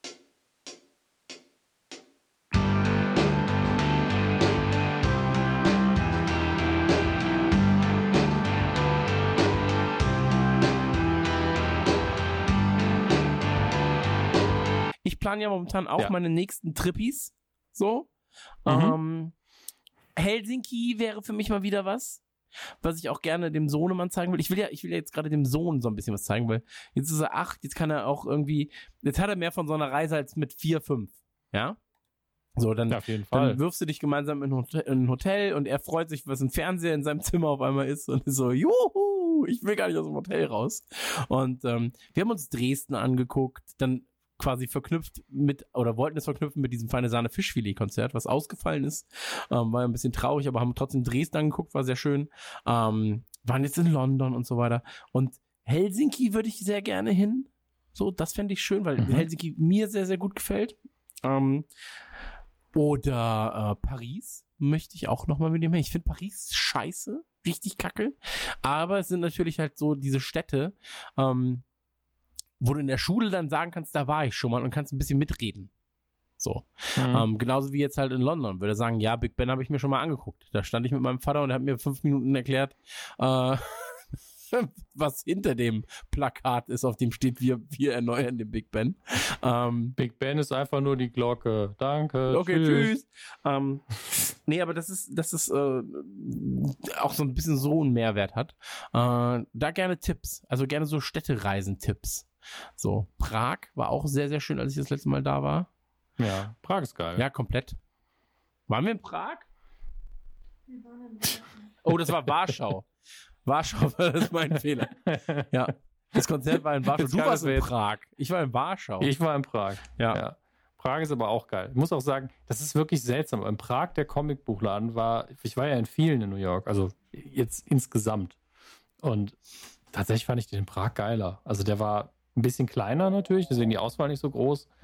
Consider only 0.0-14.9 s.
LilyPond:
<<
  \new Staff \with { instrumentName = "Overdriven electric guitar" } { \time 4/4 \key g \major \tempo 4 = 96 r1 | g8 b8 g8 b8 a'8 d'8 a'8 d'8 | c8 g8 g8 e8 g'8 e'8 g'8 e'8 | g8 a8 a8 d'8 b'8 a'8 b'8 a'8 |
c8 g8 c'8 e8 b'8 g'8 b'8 g'8 | g8 a8 a8 d'8 b'8 a'8 b'8 a'8 | }
  \new Staff \with { instrumentName = "Transistor combo organ" } { \time 4/4 \key g \major << { r1 | g'1~ | g'1~ | g'1~ |
g'1~ | g'1 | } \\ { r1 | d'1 | e'1 | d'1 |
e'4. e'2~ e'8 | d'1 | } >> }
  \new Staff \with { instrumentName = "Transistor combo organ" } { \time 4/4 \key g \major << { r1 | b1 | c'4. b2~ b8~ | b1 |
c'4. b2~ b8~ | b1 | } \\ { r1 | a1 | g4. g2~ g8 | a1 |
g1 | a1 | } >> }
  \new Staff \with { instrumentName = "Fingered electric bass" } { \clef bass \time 4/4 \key g \major r1 | g,,4 d,8 g,,8 d,8 g,,8 g,,4 | c,8 c,8 c,8 e,,8 e,,8 e,,8 e,,8 b,,8 | g,,4 d,8 g,,8 d,8 g,,8 g,,4 |
c,8 c,8 c,8 e,,8 e,,8 e,,8 e,,8 f,,8 | g,,4 d,8 g,,8 d,8 g,,8 g,,4 | }
  \new DrumStaff \with { instrumentName = "Drums" } \drummode { \time 4/4 hh4 hh4 hh4 hh4 | <bd cymr>8 cymr8 <cymr sn>8 cymr16 <bd sn>16 cymr8 cymr8 <cymr sn>16 bd16 cymr8 | <bd cymr>8 cymr8 <cymr sn>8 <bd cymr>16 sn16 cymr8 cymr8 <cymr sn>16 bd16 cymr8 | <bd cymr>8 cymr8 <cymr sn>16 sn16 cymr16 bd16 cymr8 cymr8 <cymr sn>16 bd16 cymr8 |
<bd cymr>8 cymr8 <cymr sn>8 <bd cymr>8 cymr8 cymr8 <cymr sn>16 bd16 cymr8 | <bd cymr>8 cymr8 <cymr sn>8 cymr16 bd16 cymr8 cymr8 <cymr sn>16 bd16 cymr8 | }
>>